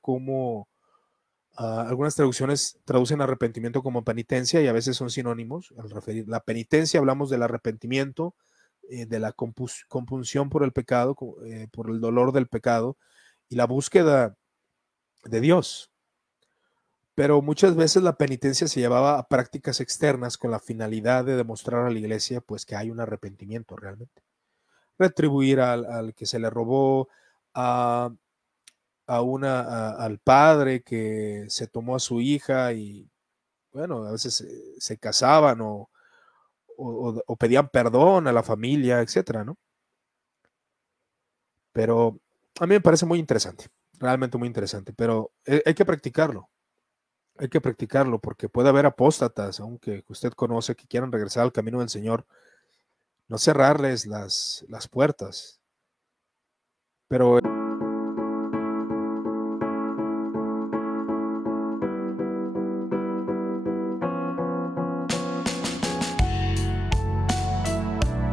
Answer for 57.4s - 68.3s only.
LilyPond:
<<
  \new Staff \with { instrumentName = "Upright piano" } { \time 6/8 \key a \mixolydian \tempo 4. = 55 <a cis' e'>8 <a cis' e'>8 <a cis' e'>8 <a cis' e'>8 <a cis' e'>8 <a cis' e'>8 | <a cis' e'>8 <a cis' e'>8 <a cis' e'>8 <a cis' e'>8 <a cis' e'>8 <a cis' e'>8 | <g b e'>8 <g b e'>8 <g b e'>8 <g b e'>8 <g b e'>8 <g b e'>8 | <eis b cis'>8 <eis b cis'>8 <eis b cis'>8 <eis b cis'>8 <eis b cis'>8 <eis b cis' gis' gis''>8 |
\key fis \minor <fis' fis''>4 <a' a''>8 <fis' fis''>8 <e' e''>8 <d' d''>8 | }
  \new Staff \with { instrumentName = "Upright piano" } { \time 6/8 \key a \mixolydian r2. | r2. | r2. | r2. |
\key fis \minor <fis a e'>2. | }
  \new Staff \with { instrumentName = "Analog synth pad" } { \clef bass \time 6/8 \key a \mixolydian r2. | r2. | r2. | r2. |
\key fis \minor <e fis a e'>2. | }
  \new Staff \with { instrumentName = "Fingered electric bass" } { \clef bass \time 6/8 \key a \mixolydian r2. | r2. | r2. | r2. |
\key fis \minor fis,,4 fis,,4. b,,8 | }
  \new DrumStaff \with { instrumentName = "Drums" } \drummode { \time 6/8 r4. r4. | r4. r4. | r4. r4. | r4. sn8 sn16 sn16 sn16 sn16 |
<cymc bd>8 hh8 <hh bd>8 <hh sn>8 hh8 <hh bd>8 | }
>>